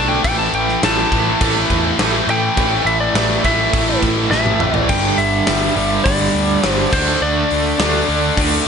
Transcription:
Already playing: picked electric bass B1, distorted electric guitar D3 A3 D4
0.08 lead electric guitar G5
0.24 picked electric bass A1, distorted electric guitar A2 E3 A3, lead electric guitar G5, kick, crash
0.39 lead electric guitar A5
0.53 picked electric bass A1, lead electric guitar G5, crash
0.69 snare
0.83 picked electric bass A1, distorted electric guitar A2 E3 A3, lead electric guitar A5, snare, crash
0.98 snare
1.12 picked electric bass A1, distorted electric guitar A2 E3 A3, kick, crash
1.41 picked electric bass A1, distorted electric guitar A2 E3 A3, kick, crash
1.70 picked electric bass E2, kick, crash
1.99 picked electric bass A1, distorted electric guitar A2 E3 A3, snare, crash
2.27 picked electric bass A2, distorted electric guitar A2 E3 A3, lead electric guitar G5, crash
2.57 picked electric bass A1, distorted electric guitar A2 E3 A3, kick, crash
2.85 picked electric bass A1, lead electric guitar E5, crash
3.00 lead electric guitar D5
3.14 picked electric bass A1, distorted electric guitar A2 E3 A3, snare, crash
3.30 snare
3.44 picked electric bass A1, distorted electric guitar A2 E3 A3, lead electric guitar E5, kick, crash
3.73 picked electric bass A1, distorted electric guitar A2 E3 A3, kick, crash
4.02 picked electric bass A1, kick, crash
4.30 picked electric bass A1, distorted electric guitar A2 E3 A3, lead electric guitar E5, snare
4.46 mid tom
4.60 picked electric bass A1, distorted electric guitar A2 E3 A3, mid tom
4.74 lead electric guitar D5, floor tom
4.88 picked electric bass G1, distorted electric guitar G2 D3 G3, lead electric guitar G5, kick, crash
5.18 picked electric bass G1, lead electric guitar E5, open hi-hat
5.46 picked electric bass G1, distorted electric guitar G2 D3 G3, snare, open hi-hat
5.75 picked electric bass G1, distorted electric guitar G2 D3 G3, open hi-hat
5.79 distorted electric guitar G2
6.04 picked electric bass G1, distorted electric guitar G2 D3 G3, lead electric guitar D5, kick, open hi-hat
6.35 picked electric bass D2, open hi-hat
6.63 picked electric bass G1, distorted electric guitar G2 D3 G3, snare, open hi-hat
6.69 lead electric guitar C5
6.92 picked electric bass D2, distorted electric guitar D3 A3 D4, lead electric guitar C5, kick, crash
7.20 picked electric bass D2, distorted electric guitar D3 A3 D4, lead electric guitar D5
7.51 picked electric bass D2, open hi-hat
7.79 picked electric bass D2, distorted electric guitar D3 A3 D4, snare, open hi-hat
8.08 picked electric bass D2, distorted electric guitar D3 A3 D4, open hi-hat
8.36 picked electric bass D2, distorted electric guitar D3 A3 D4, kick, open hi-hat

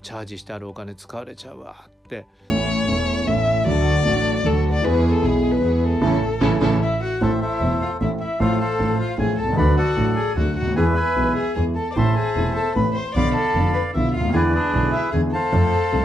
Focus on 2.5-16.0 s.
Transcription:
Already playing: double bass A1, grand piano E3 A3, string section A3 C#4 E4, violin C#5
2.50 grand piano A1 A2 C#4 A4
2.85 double bass E1, grand piano E1 E2 E3 A3 C#4, string section A3 C#4 E4
2.90 grand piano A4
3.25 double bass A1, grand piano A1 A2 E3 A3 C#4 A4, string section A3 C#4 E4, violin E5
3.64 double bass D2, grand piano D2 D3 F#3 A3 D4 A4, string section A3 D4 F#4, violin D5
4.03 double bass A1, grand piano A1 A2 F#3 A3 D4, string section A3 D4 F#4
4.07 grand piano A4
4.43 double bass D2, grand piano D2 D3 F#3 A3 D4 A4, string section A3 D4 F#4, violin A4
4.72 violin D5
4.82 double bass E2, grand piano E2 E3 G#3 B3, string section B3 E4 G#4, violin B4
4.86 grand piano G#4
5.12 violin A4
5.21 double bass B1, grand piano B1 B2 E3 G#3 B3 G#4, string section B3 E4 G#4, violin G#4
5.52 violin B4
5.60 double bass E2, grand piano E2 E3 G#3 B3, string section B3 E4 G#4
5.64 grand piano G#4
5.76 violin B4
5.84 violin A4
6.01 double bass A1, grand piano C#3 E3 A3, string section C#4 E4 A4
6.41 double bass A1, grand piano C#3 E3 A3, string section C#4 E4 A4
6.61 double bass A1, grand piano C#3 E3 A3, string section C#4 E4 A4
6.82 violin E4, bandoneon E5
7.01 violin F#4, bandoneon F#5
7.21 grand piano A1 A2 E3 A3 C4 A4, double bass A1, violin A4, bandoneon C5 E5 A5
7.41 violin E4, bandoneon A4 C5 E5
7.61 double bass E1, grand piano E1 E2 E3 A3 C4 A4
7.81 violin F4, bandoneon F5
8.00 grand piano A1 A2 E3 A3 C4 A4, double bass A1, violin E4, bandoneon E5
8.20 violin E4, bandoneon E5
8.40 grand piano A1 A2 F3 A3 C4 A4, double bass A1, violin F4, bandoneon A4 C5 F5
8.60 violin A4, bandoneon C5 F5 A5
8.79 grand piano A1 A2 F3 A3 C4 A4, double bass A1
9.00 violin F4, bandoneon F5
9.18 grand piano A1 A2 F3 A3 C4 A4, double bass A1, violin G#4, bandoneon G#5
9.38 double bass C2, violin A4, bandoneon A5
9.43 grand piano B1
9.48 grand piano C2
9.53 grand piano C#2
9.57 grand piano D2 D3 F#3 A3 D4 A4, double bass D2, violin B4, bandoneon D5 F#5 B5
9.77 violin F#4, bandoneon A4 D5 F#5
9.97 double bass A1, grand piano A1 A2 F#3 A3 D4 A4
10.16 violin G#4, bandoneon G#5
10.35 double bass D2, grand piano D2 D3 F#3 A3 D4 A4, violin F#4, bandoneon F#5
10.55 double bass D2, violin F#4, bandoneon F#5
10.62 grand piano C#2
10.67 grand piano D2
10.72 grand piano D#2, bandoneon G#5
10.76 double bass E2, grand piano E2 E3 G#3 B3 G#4, violin G#4, bandoneon B4 E5
10.95 violin B4, bandoneon E5 G#5 B5
11.15 double bass B1, grand piano B1 B2 E3 G#3 B3 G#4
11.36 violin G#4, bandoneon G#5
11.55 double bass E2, grand piano E2 E3 G#3 B3 G#4, violin G#4, bandoneon G#5
11.75 violin A4, bandoneon A5
11.91 violin D5, bandoneon D6
11.95 double bass A1, grand piano A1 A2 C3 E3 A3 E4, violin C5, bandoneon E5 A5 C6
12.15 violin G#4, bandoneon C5 E5 G#5
12.36 double bass E1, grand piano E1 E2 C3 E3 A3 E4
12.55 violin A4, bandoneon A5
12.75 double bass A1, grand piano A1 A2 C3 E3 A3 E4, violin B4, bandoneon B5
12.95 violin C5, bandoneon C6
13.14 double bass B1, grand piano B1 B2 D3 F3 B3 F4, violin D5, bandoneon F5 B5 D6
13.34 violin A4, bandoneon D5 F5 A5
13.55 double bass F1, grand piano F1 F2 D3 F3 B3 F4
13.73 violin B4, bandoneon B5
13.94 grand piano B1 B2 D3 F3 B3 F4, double bass B1, violin E4, bandoneon E5
14.13 double bass D2, violin F4, bandoneon F5
14.20 grand piano C#2
14.25 grand piano D2
14.29 grand piano D#2
14.33 double bass E2, grand piano E2 D3 E3 G#3 B3 E4, violin G#4, bandoneon B4 D5 G#5
14.53 violin D4, bandoneon G#4 B4 D5
14.73 double bass B1, grand piano B1 B2 D3 G#3 B3 E4
14.92 violin E4, bandoneon E5
15.12 double bass E2, grand piano E2 D3 E3 G#3 B3 E4, violin G#4, bandoneon G#5
15.31 violin A4, bandoneon C5 F5 A5
15.52 double bass F2, grand piano F2 F3 A3 C4 A4
15.92 grand piano C2 C3 F3 A3 C4 A4, double bass C2

